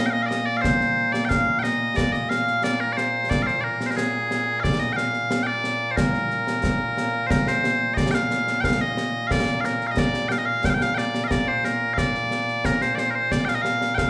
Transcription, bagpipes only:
Already playing: A#2 A#3
0.06 G5
0.10 D#5 F5
0.23 D5 F5
0.29 D#5
0.46 D5
0.57 F5
0.61 C5
1.12 D5
1.25 F5 G5
1.59 D#5 G5
1.97 D5
2.13 D#5
2.30 F5
2.64 D5
2.80 A#4
2.93 D5
2.97 C5
3.30 D5
3.43 F5
3.47 C5
3.61 A#4 D5
3.87 C5
3.91 A#4
3.96 G#4
4.60 D5 F5
4.80 D#5
4.93 F5 G5
5.43 D5 G5
5.91 C5
5.97 A#4
7.27 A#4 C5
7.48 C5
7.94 D5 D#5
8.11 F5 G5
8.60 F5 G5
8.81 D#5
9.27 F5
9.32 D5
9.61 F5
9.65 A#4
9.87 F5
9.91 D#5
9.99 D5
10.29 F5 G5
10.38 D#5
10.46 F5
10.65 G5
10.70 F5
10.74 G5
10.82 F5
10.94 D5 G5
11.24 D#5 F5
11.32 D5
11.48 C5
11.65 A#4
11.94 F5
11.98 D5
12.65 A#4
12.82 C5
12.95 C5 D5
13.11 A#4
13.15 C5
13.32 D5
13.45 F5 G5
13.55 D#5
13.62 F5
13.94 F5 G5

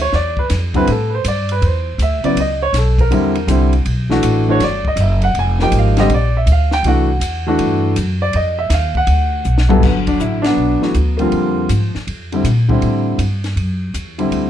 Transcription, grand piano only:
0.01 C#5
0.15 D5
0.39 B4
0.75 D3 G3 C4 E4 B4
0.91 A4
1.10 B4
1.15 C5
1.28 D5
1.52 B4
1.66 C5
2.02 E5
2.24 C#3 F#3 B3 E4 D5
2.40 D#5
2.62 C#5
2.78 A4
3.01 A#4
3.11 D3 G3 C4 E4
3.48 D3 G3 C4 E4
4.09 E3 A3 D4 F#4
4.48 E3 A3 D4 F#4 C#5
4.64 D5
4.88 D#5
5.01 E5
5.24 F#5
5.39 G#5
5.61 F3 A#3 D#4 G4 G5
5.78 F5
5.97 D3 G3 C4 G4 D#5
6.14 D5
6.37 E5
6.52 F5
6.73 G5
6.85 E3 A3 D4 F#4 F#5
7.47 E3 A3 D4 F#4
8.22 D5
8.36 D#5
8.59 E5
8.73 F5
8.97 F#5
9.69 G2 F#3 B3 E4 A4
9.83 D3 F#3 B3
10.08 D4
10.20 E4
10.42 B3 D4
10.46 F#3
10.81 E3 A3 D4 F#4
11.17 D3 G3 A#3 C4
11.21 F3 F4
12.32 D3 G3 C4 E4
12.69 D3 G3 C4 E4
14.18 D3 G3 C4 E4

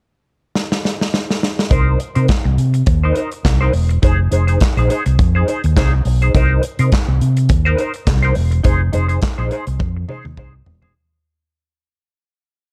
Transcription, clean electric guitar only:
1.70 D#4 A#4 C5
1.99 muted clean electric guitar stroke
2.15 D#4 A#4 C5
2.28 muted clean electric guitar stroke
2.44 muted clean electric guitar stroke
2.74 muted clean electric guitar stroke
2.87 muted clean electric guitar stroke
3.03 D#4 A#4 C5
3.16 D#4 A#4 C5
3.32 muted clean electric guitar stroke
3.44 muted clean electric guitar stroke
3.61 D#4 A#4 C5
3.74 muted clean electric guitar stroke
3.89 muted clean electric guitar stroke
4.02 D#4 G#4 C5
4.31 D#4 G#4 C5
4.47 D#4 G#4 C5
4.61 muted clean electric guitar stroke
4.77 D#4 G#4 C5
4.90 D#4 G#4 C5
5.06 muted clean electric guitar stroke
5.19 muted clean electric guitar stroke
5.35 D#4 G#4 C5
5.48 D#4 G#4 C5
5.65 muted clean electric guitar stroke
5.76 D#4 G#4 C5
5.94 muted clean electric guitar stroke
6.06 muted clean electric guitar stroke
6.22 D#4 G#4 C5
6.35 D#4 A#4 C5
6.64 muted clean electric guitar stroke
6.79 D#4 A#4 C5
6.92 muted clean electric guitar stroke
7.09 muted clean electric guitar stroke
7.37 muted clean electric guitar stroke
7.50 muted clean electric guitar stroke
7.65 D#4 A#4 C5
7.79 D#4 A#4 C5
7.94 muted clean electric guitar stroke
8.07 muted clean electric guitar stroke
8.23 D#4 A#4 C5
8.35 muted clean electric guitar stroke
8.51 muted clean electric guitar stroke
8.64 D#4 G#4 C5
8.93 D#4 G#4 C5
9.08 D#4 G#4 C5
9.21 muted clean electric guitar stroke
9.38 D#4 G#4 C5
9.51 D#4 G#4 C5
9.67 muted clean electric guitar stroke
9.80 muted clean electric guitar stroke
9.96 muted clean electric guitar stroke
10.08 D#4 G#4 C5
10.25 muted clean electric guitar stroke
10.38 D#4 G#4 C5
10.54 muted clean electric guitar stroke
10.66 muted clean electric guitar stroke
10.82 D#4 G#4 C5

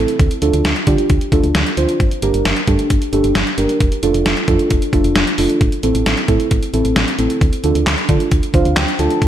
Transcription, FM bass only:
0.20 D2
0.42 D2
0.53 D2
0.65 D2
0.87 D3
1.10 D2
1.32 D2
1.44 D2
1.55 D2
1.77 D2
2.00 G1
2.23 G1
2.34 G1
2.45 G1
2.68 G2
2.90 G1
3.13 G1
3.24 G1
3.35 G1
3.58 G1
3.81 F1
4.03 F1
4.14 F1
4.26 F1
4.48 F2
4.71 F1
4.93 F1
5.04 F1
5.16 F1
5.38 F1
5.61 A1
5.83 A1
5.95 A1
6.06 A1
6.28 A2
6.51 A1
6.74 A1
6.85 A1
6.96 A1
7.19 A1
7.41 D2
7.64 D2
7.75 D2
7.86 D2
8.09 D3
8.32 D2
8.54 D2
8.65 D2
8.77 D2
8.99 D2
9.22 G1

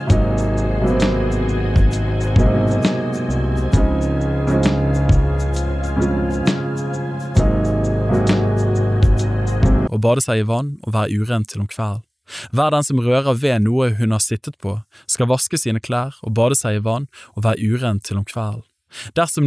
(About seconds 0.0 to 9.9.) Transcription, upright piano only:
Already playing: C#3 F3 G#3 C4 D4 D#4
0.07 C3 F#3 G#3 A#3
0.11 D#4
0.82 C3 F#3 G#3 A#3
0.86 B3
0.92 C4
2.36 B2 F#3 G#3 A#3 D#4
2.42 C3
3.73 C#3 F3 G#3 C4
3.77 D#4
4.47 C#3 F3 G#3 C4
4.51 D#4
5.96 C#3 F3 G#3 C4
6.01 F4
7.35 C3 F#3 G#3 A#3 D#4
8.09 C3 F#3 G#3 A#3
8.13 F#4
9.62 C3 F#3 G#3 A#3
9.66 C4

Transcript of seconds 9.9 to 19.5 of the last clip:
og bade seg i vann og være urent til om kvelden. Hver den som rører ved noe hun har sittet på, skal vaske sine klær og bade seg i vann og være urent til om kvelden. Dersom